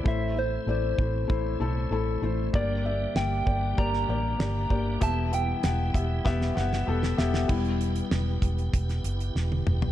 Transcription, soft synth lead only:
\new Staff \with { instrumentName = "Soft synth lead" } { \time 4/4 \key e \minor \tempo 4 = 97 e''8 c''8 c''2~ c''8 r8 | d''4 g''4 bes''2 | a''8 g''2 r4. | r1 | }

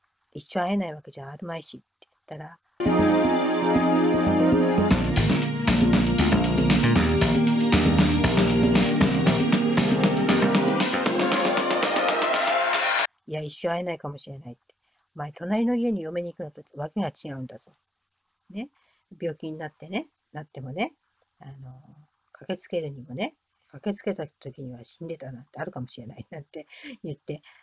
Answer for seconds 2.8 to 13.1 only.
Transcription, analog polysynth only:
\new Staff \with { instrumentName = "Analog polysynth" } { \time 4/4 \key f \dorian \tempo 4 = 117 <f c' ees' aes'>4. <f c' ees' aes'>4. <f c' ees' bes'>16 <f c' ees' aes'>8. | <d bes>4. <d aes bes f'>4 <d aes bes f'>4. | <ees bes d' g'>4. <ees bes d' g'>2~ <ees bes d' g'>8 | <ees bes c'>4. <ees bes c' g'>4 <ees bes c' g'>4 r8 |
<ees aes c' f'>4. <ees aes c' f'>2~ <ees aes c' f'>8 | }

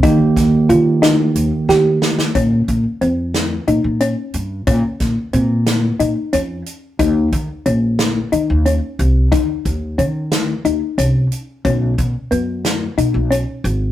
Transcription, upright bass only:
\new Staff \with { instrumentName = "Upright bass" } { \clef bass \time 7/8 \key bes \dorian \tempo 4 = 90 ees16 r16 ees,8 ees4 ees,16 r16 ees8 r8 | bes,8 bes,16 r16 f,4 bes,16 bes,8 r16 g,8 | bes,16 r16 bes,16 r16 bes,4 bes,16 r16 f,8 r8 | ees,8 ees16 r16 bes,,4 ees16 ees,8 r16 c,8 |
ees16 r16 ees,8 ees4 ees,16 r16 c,8 r8 | b,,8 b,16 r16 fis,4 b,16 b,,8 r16 aes,,8 | }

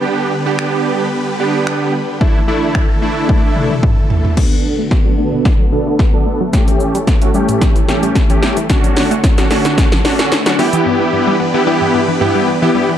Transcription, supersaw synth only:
\new Staff \with { instrumentName = "Supersaw synth" } { \time 4/4 \key g \lydian \tempo 4 = 111 << { <g b g' b'>1 | <e a e' a'>1 | r1 | <cis' g'>1 |
<fis' a' cis''>2.~ <fis' a' cis''>8 <b d' g' b'>8~ | <b d' g' b'>1 | } \\ { d1~ | d1 | d1 | e1 |
d2.~ d8 e8~ | e1 | } >> }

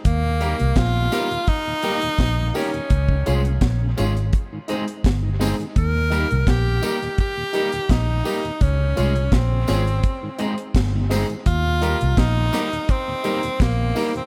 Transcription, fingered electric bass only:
\new Staff \with { instrumentName = "Fingered electric bass" } { \clef bass \time 4/4 \key ees \mixolydian \tempo 4 = 84 ees,8. c,16 bes,,8 r4. bes,,8 r8 | des,8 c,8 bes,,8 aes,,8 r4 g,,8. r16 | ees,8. c,16 bes,,8 r4. bes,,8 r8 | des,8 c,8 bes,,8 aes,,8 r4 g,,8. r16 |
ees,8. c,16 bes,,8 r4. bes,,8 r8 | }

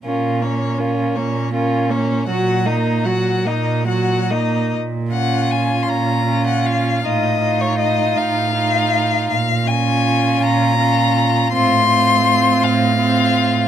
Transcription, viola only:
\new Staff \with { instrumentName = "Viola" } { \time 6/8 \key bes \minor \tempo 4. = 53 des'8 bes8 des'8 bes8 des'8 bes8 | ges8 bes8 ges8 bes8 ges8 bes8 | r8 des'4. des'4 | ees'8 ees'4. ees'4 |
r8 des'4. des'4 | c'8 c'4. c'4 | }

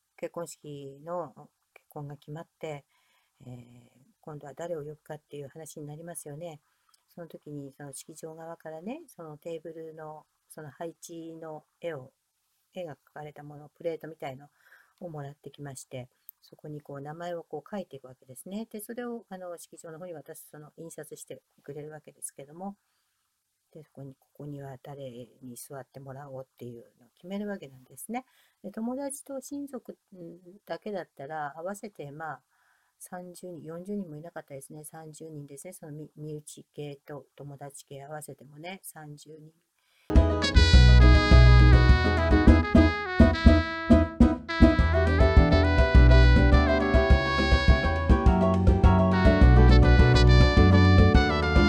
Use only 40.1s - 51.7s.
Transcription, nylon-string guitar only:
\new Staff \with { instrumentName = "Nylon-string guitar" } { \time 4/4 \key e \major \tempo 4 = 104 << { <b dis' gis'>8. <b dis' gis'>8. <b dis' gis'>8. r16 <b dis' gis'>8 r16 <b dis' gis'>8 <b dis' gis'>16 | <b dis' e'>16 r16 <b dis' e'>16 r8 <b dis' e'>16 r16 <b dis' e'>16 r8 <b dis' e'>16 r16 <b dis' e'>16 r8 <b dis' e'>16 | \key e \minor r8 <b d' g'>16 r16 <b d' g'>8. r16 <b d' g'>8. <b d' g'>4 <b e' g'>16~ | <b e' g'>8 <b e' g'>16 r16 <b e' g'>8 r16 <ais e' g'>4 <ais e' g'>4 <a d' fis'>16~ |
<a d' fis'>16 <a d' fis'>16 <a d' fis'>8 <a d' fis'>4 <a d' fis'>16 <a d' fis'>8 <a d' fis'>4 <gis d' f'>16 | } \\ { e4 b,4 e4 b,4 | r1 | e4 b,4 e4 b,4 | cis4 cis4 fis4 cis4 |
b,4 fis,4 b,4 fis,4 | } >> }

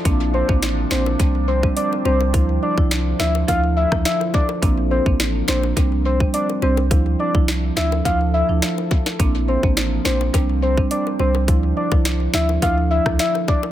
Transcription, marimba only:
\new Staff \with { instrumentName = "Marimba" } { \time 4/4 \key d \minor \tempo 4 = 105 <bes c' d'>8 r16 <bes c' d'>16 r8 <bes c' d'>8 <g c' d'>8 r16 <g c' d'>16 r8 <g c' d'>8 | <f d' e'>8 r16 <f d' e'>16 r8 <f d' e'>8 <f d' e'>8 r16 <f d' e'>16 r4 | <bes c' d'>8 r16 <bes c' d'>16 r8 <bes c' d'>8 <g c' d'>8 r16 <g c' d'>16 r8 <g c' d'>8 | <f d' e'>8 r16 <f d' e'>16 r8 <f d' e'>8 <f d' e'>8 r16 <f d' e'>16 r4 |
<bes c' d'>8 r16 <bes c' d'>16 r8 <bes c' d'>8 <g c' d'>8 r16 <g c' d'>16 r8 <g c' d'>8 | <f d' e'>8 r16 <f d' e'>16 r8 <f d' e'>8 <f d' e'>8 r16 <f d' e'>16 r4 | }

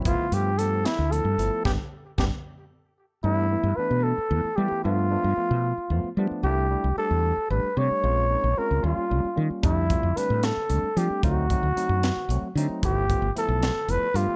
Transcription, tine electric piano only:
\new Staff \with { instrumentName = "Tine electric piano" } { \time 6/8 \key g \mixolydian \tempo 4. = 75 <f a b e'>8 <f a b f'>8 <f a b g'>8 r8 <f a b e'>8 <f a b e'>8 | <g b d'>8 r8 <g b d'>8 r4. | <e a b d'>8 <e a b e'>8 <e a b d'>8 r8 <e a b e'>8 <e a b e'>8 | <f a b d'>8 <f a b d'>8 <f a b f'>8 r8 <f a b f'>8 <f a b d'>8 |
<g a d' e'>8 <g a d' e'>8 <g a d' g'>8 r8 <g a d' g'>8 <g a d' g'>8 | <aes c' des' f'>8 <aes c' des' ees'>8 <aes c' des' f'>8 <g bes des' f'>8 <g bes des' f'>8 <g bes des' f'>8 | <g a c' d'>8 <g a c' f'>8 <g a c' d'>8 r8 <g a c' d'>8 <g a c' d'>8 | <fis a c' ees'>8 <fis a c' ees'>8 <fis a c' ees'>8 r8 <fis a c' fis'>8 <fis a c' ees'>8 |
<f a b e'>8 <f a b f'>8 <f a b e'>8 r8 <f a b e'>8 <f a b g'>8 | }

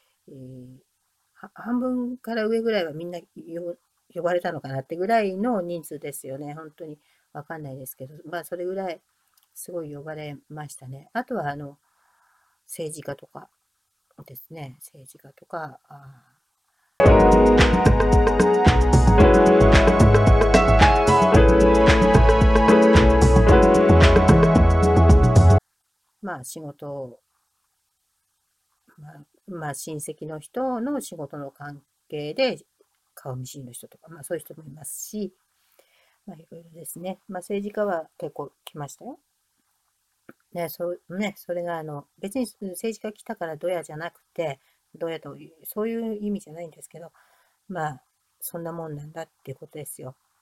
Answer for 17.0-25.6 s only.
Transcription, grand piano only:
\new Staff \with { instrumentName = "Grand piano" } { \time 4/4 \key e \major \tempo 4 = 112 << { <gis' cis''>16 r2. r8. | r2 r8 e''8 gis''8 b''8 | r1 | r1 | } \\ { <gis b dis' fis' ais'>1 | <gis cis' e' fis' b'>1 | <a cis' e' gis' b'>2~ <a cis' e' gis' b'>8 <a cis' e' gis' b'>4. | <gis cis' e' fis' b'>1 | } >> }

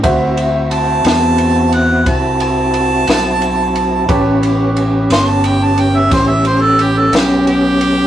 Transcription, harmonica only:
\new Staff \with { instrumentName = "Harmonica" } { \time 12/8 \key d \major \tempo 4. = 59 r4 a''4. fis''8 a''8 a''2~ a''8~ | a''8 r4 c'''16 a''16 g''16 a''16 g''16 e''16 c''16 e''16 c''16 a'16 g'16 a'16 g'8 g'4 | }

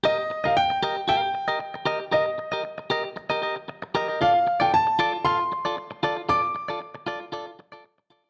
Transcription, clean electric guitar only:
\new Staff \with { instrumentName = "Clean electric guitar" } { \time 4/4 \key ees \lydian \tempo 4 = 115 <g' bes' ees''>16 r8 <g' bes' ees''>16 r8 <g' bes' ees''>16 r16 <g' bes' f''>8 r16 <g' bes' ees''>16 r8 <g' bes' ees''>16 r16 | <g' bes' ees''>16 r8 <g' bes' ees''>16 r8 <g' bes' ees''>16 r8 <g' bes' ees''>16 <g' bes' ees''>16 r8. <g' bes' ees''>16 <g' bes' ees''>16 | <f' a' d''>16 r8 <f' a' d''>16 r8 <f' a' d''>16 r16 <f' a' f''>16 r8 <f' a' d''>16 r8 <f' a' d''>16 r16 | <f' a' d''>16 r8 <f' a' d''>16 r8 <f' a' d''>16 r16 <f' a' d''>16 r8 <f' a' d''>16 r8 <f' a' d''>16 f'16 | }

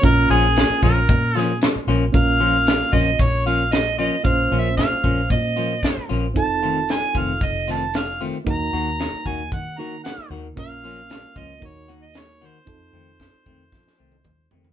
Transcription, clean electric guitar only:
\new Staff \with { instrumentName = "Clean electric guitar" } { \time 4/4 \key bes \minor \tempo 4 = 114 r8 <f bes des' f'>8 r8 <f bes des' f'>8 r8 <f bes des' f'>8 r8 <f bes des' f'>8 | r8 <f bes des' f'>8 r8 <f bes des' f'>8 r8 <f bes des' f'>8 r8 <f bes des' f'>8 | r8 <f bes des' f'>8 r8 <f bes des' f'>8 r8 <f bes des' f'>8 r8 <f bes des' f'>8 | r8 <ees a c' f'>8 r8 <ees a c' f'>8 r8 <ees a c' f'>8 r8 <ees a c' f'>8 |
r8 <ees bes ees' ges'>8 r8 <ees bes ees' ges'>8 r8 <ees bes ees' ges'>8 r8 <ees bes ees' ges'>8 | r8 <f bes des' f'>8 r8 <f bes des' f'>8 r8 <ees bes ees' ges'>8 r8 <ees bes ees' ges'>8 | r8 <ees a c'>8 r8 <ees a c'>8 r8 <ees a c'>8 r8 <ees a c'>8 | }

